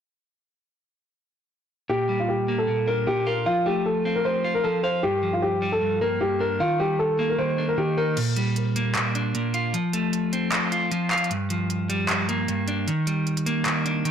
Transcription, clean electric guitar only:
1.89 2.67 A#2 medium
2.09 3.07 G3 medium
2.48 3.46 A#3 medium
2.68 3.06 A#2 medium
2.88 3.46 D4 medium
3.07 3.46 A#2 medium
3.27 3.46 F4 medium
3.46 4.24 F3 medium
3.66 4.64 A3 medium
4.05 5.03 C4 medium
4.25 4.63 F3 medium
4.44 4.83 F4 medium
4.64 5.03 F3 medium
4.84 5.03 F5 medium
5.03 5.81 G2 loud
5.23 6.21 F3 medium
5.62 6.01 G3 loud
5.82 6.20 G2 medium
6.01 6.60 A#3 medium
6.21 6.60 G2 medium
6.40 6.60 D4 medium
6.60 7.37 D#3 medium
6.80 7.78 G3 medium
7.19 8.17 A#3 loud
7.39 7.77 D#3 medium
7.58 7.97 D4 medium
7.78 8.17 D#3 medium
7.98 8.17 D#4 medium
8.17 8.94 A#2 medium
8.37 9.35 G3 medium
8.76 9.74 A#3 medium
8.95 9.33 A#2 medium
9.15 9.74 D4 medium
9.35 9.74 A#2 medium
9.54 9.74 F4 medium
9.74 10.51 F3 medium
9.94 10.92 A3 medium
10.33 11.31 C4 medium
10.52 10.90 F3 medium
10.72 11.11 F4 medium
10.92 11.31 F3 medium
11.11 11.31 F5 medium
11.31 12.08 G2 loud
11.50 12.48 F3 medium
11.89 12.28 G3 loud
12.09 12.47 G2 medium
12.29 12.88 A#3 medium
12.48 12.88 G2 medium
12.68 12.88 D4 medium
12.88 13.65 D#3 medium
13.07 14.05 G3 medium
13.46 14.11 A#3 loud
13.66 14.04 D#3 medium
13.86 14.11 D4 medium
14.05 14.11 D#3 medium

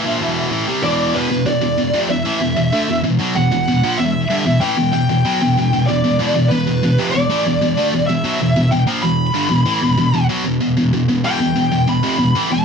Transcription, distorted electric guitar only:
0.05 0.20 A#2 medium
0.05 0.21 F3 loud
0.20 0.51 E2 loud
0.20 0.52 B2 loud
0.20 0.52 E3 loud
0.52 0.67 A2 medium
0.52 0.68 E3 medium
0.68 0.83 C3 medium
0.68 0.84 G3 loud
0.84 1.14 E2 loud
0.84 1.15 B2 medium
0.84 1.15 E3 loud
1.15 1.29 E2 medium
1.15 1.30 B2 loud
1.31 1.45 E2 medium
1.31 1.45 B2 medium
1.46 1.60 E2 medium
1.46 1.61 B2 medium
1.62 1.77 E2 medium
1.62 1.77 B2 medium
1.78 1.93 E2 medium
1.78 1.94 B2 medium
1.94 2.09 F2 medium
1.94 2.09 C3 medium
2.10 2.26 E2 medium
2.10 2.25 B2 medium
2.25 2.40 A2 medium
2.25 2.41 E3 loud
2.41 2.55 E2 medium
2.41 2.56 B2 medium
2.57 2.73 E2 medium
2.57 2.72 B2 medium
2.73 2.88 D3 loud
2.73 2.88 A3 loud
2.89 3.03 E2 medium
2.89 3.04 B2 medium
3.04 3.20 E2 medium
3.04 3.18 B2 medium
3.20 3.35 B2 medium
3.20 3.35 F#3 loud
3.36 3.51 E2 medium
3.36 3.51 B2 medium
3.52 3.67 E2 medium
3.52 3.67 B2 medium
3.68 3.84 E2 medium
3.68 3.83 B2 medium
3.83 3.98 A#2 medium
3.83 3.99 F3 loud
3.99 4.24 E2 medium
3.99 4.24 B2 medium
4.30 4.45 G2 loud
4.30 4.46 D3 loud
4.46 4.62 E2 medium
4.46 4.61 B2 medium
4.61 4.77 A2 medium
4.61 4.77 E3 loud
4.77 4.92 E2 medium
4.77 4.92 B2 medium
4.93 5.08 E2 medium
4.93 5.08 B2 medium
5.09 5.25 E2 medium
5.09 5.23 B2 medium
5.25 5.40 B2 loud
5.25 5.40 F#3 loud
5.41 5.56 E2 medium
5.41 5.56 B2 medium
5.57 5.72 E2 medium
5.57 5.72 B2 medium
5.73 5.87 E2 medium
5.73 5.88 B2 medium
5.89 6.03 E2 medium
5.89 6.04 B2 medium
6.04 6.19 E2 medium
6.04 6.20 B2 medium
6.20 6.34 E2 loud
6.20 6.35 B2 loud
6.36 6.50 E2 medium
6.36 6.50 B2 medium
6.51 6.66 E2 medium
6.51 6.66 B2 medium
6.67 6.82 E2 medium
6.67 6.82 B2 medium
6.83 6.98 E2 medium
6.83 6.98 B2 medium
6.98 7.14 F2 medium
6.98 7.14 C3 loud
7.15 7.31 E2 medium
7.15 7.29 B2 medium
7.30 7.45 A2 medium
7.30 7.45 E3 loud
7.46 7.60 E2 medium
7.46 7.61 B2 medium
7.61 7.78 E2 medium
7.61 7.77 B2 medium
7.77 7.92 D3 loud
7.77 7.93 A3 loud
7.93 8.07 E2 medium
7.93 8.08 B2 medium
8.09 8.25 E2 medium
8.09 8.23 B2 medium
8.24 8.39 B2 medium
8.24 8.40 F#3 loud
8.41 8.55 E2 medium
8.41 8.55 B2 medium
8.56 8.71 E2 medium
8.56 8.71 B2 medium
8.72 8.88 E2 medium
8.72 8.86 B2 medium
8.87 9.02 A#2 medium
8.87 9.03 F3 loud
9.03 9.29 E2 medium
9.03 9.29 B2 medium
9.34 9.49 G2 medium
9.34 9.50 D3 loud
9.50 9.66 E2 medium
9.50 9.65 B2 medium
9.66 9.81 A2 medium
9.66 9.82 E3 loud
9.82 9.96 E2 medium
9.82 9.96 B2 medium
9.97 10.12 E2 medium
9.97 10.13 B2 medium
10.14 10.30 E2 medium
10.14 10.28 B2 medium
10.29 10.44 B2 medium
10.29 10.45 F#3 loud
10.45 10.59 E2 medium
10.45 10.60 B2 medium
10.61 10.76 E2 medium
10.61 10.76 B2 medium
10.77 10.92 E2 medium
10.77 10.92 B2 medium
10.93 11.07 E2 medium
10.93 11.08 B2 medium
11.08 11.23 E2 medium
11.08 11.23 B2 medium
11.24 11.39 E2 loud
11.24 11.39 B2 loud
11.40 11.54 E2 medium
11.40 11.55 B2 medium
11.56 11.70 E2 medium
11.56 11.71 B2 medium
11.72 11.86 E2 medium
11.72 11.87 B2 medium
11.88 12.03 E2 medium
11.88 12.04 B2 medium
12.03 12.18 F2 medium
12.03 12.19 C3 loud
12.19 12.35 E2 medium
12.19 12.35 B2 medium
12.35 12.50 A2 loud
12.35 12.50 E3 loud
12.51 12.64 E2 medium
12.51 12.64 B2 medium

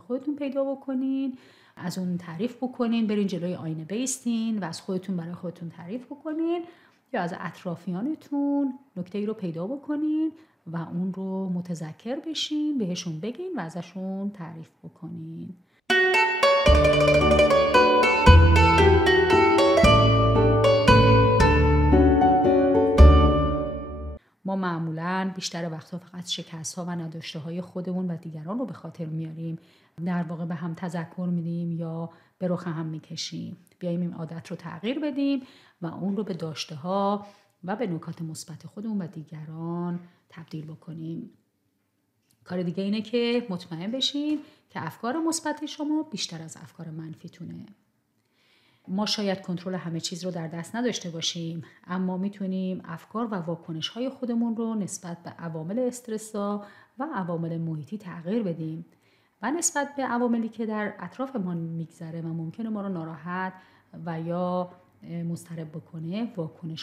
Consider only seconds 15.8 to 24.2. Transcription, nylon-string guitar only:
16.67 17.19 D3 soft
17.21 17.63 A3 soft
17.21 17.64 D4 soft
17.21 17.64 F#4 soft
17.74 18.17 A3 soft
17.74 18.17 D4 soft
17.74 18.17 F#4 soft
18.26 18.78 E3 soft
18.80 19.21 E4 soft
18.80 19.21 F#4 soft
18.80 19.22 G4 soft
19.32 19.74 E4 soft
19.32 19.74 F#4 soft
19.32 19.74 G4 soft
19.83 20.34 A3 soft
20.35 20.77 D4 soft
20.35 20.78 G4 soft
20.35 20.78 A4 soft
20.88 21.39 A3 medium
21.40 21.91 D3 soft
21.92 22.34 C#4 soft
21.92 22.34 D4 soft
21.92 22.35 F#4 soft
22.21 22.44 F#5 medium
22.44 22.87 C#4 soft
22.44 22.87 D4 soft
22.44 22.88 F#4 soft
22.44 22.72 D5 medium
22.75 22.97 A4 soft
22.97 23.24 D3 soft
22.97 23.24 A3 soft
22.97 23.25 C#4 soft
22.97 23.25 F#4 soft
22.97 23.25 A4 soft

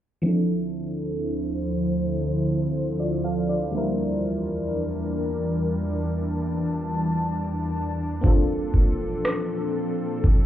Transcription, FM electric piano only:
0.22 3.69 F3 medium
0.22 3.70 C4 medium
0.22 3.70 D4 medium
0.26 2.21 E4 medium
0.26 2.22 A4 medium
3.00 3.23 F4 medium
3.00 3.23 D5 medium
3.24 3.48 A4 medium
3.24 3.48 F5 medium
3.49 3.97 F4 medium
3.49 3.97 D5 medium
3.71 7.69 G3 medium
3.71 7.70 A#3 medium
3.71 7.70 D4 medium
3.76 7.71 E4 medium
3.76 7.72 A#4 medium
8.21 10.46 A#3 medium
8.21 10.46 C4 medium
8.21 10.46 D4 medium
8.26 10.46 F4 medium
8.26 10.46 A4 medium

